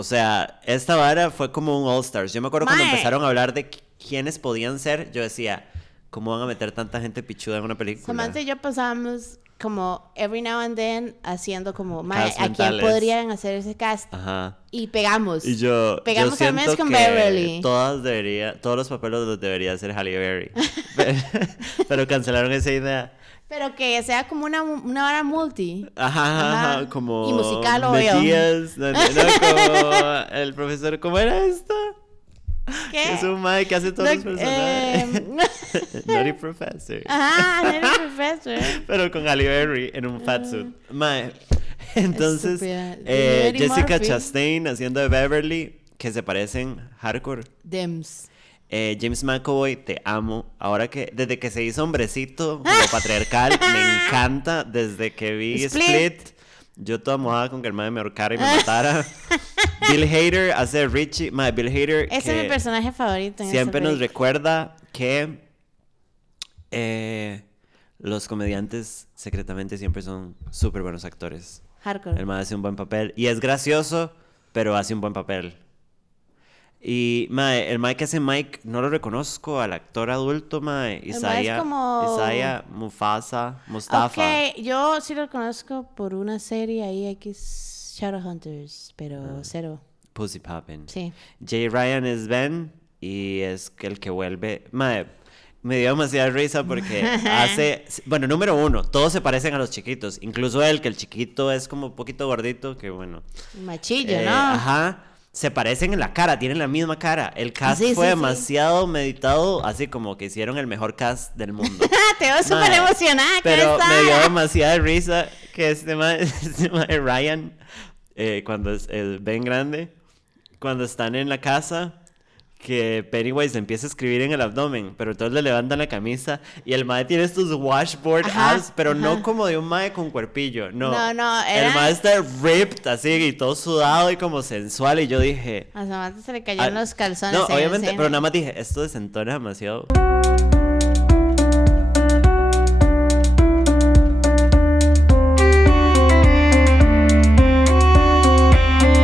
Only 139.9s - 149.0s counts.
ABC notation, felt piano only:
X:1
M:4/4
L:1/8
Q:1/4=105
K:Bphr
V:1 name="Felt piano"
F2 D2 E D2 D | F2 D2 E D2 D | D2 C2 D C2 C | D2 C2 D C2 C |]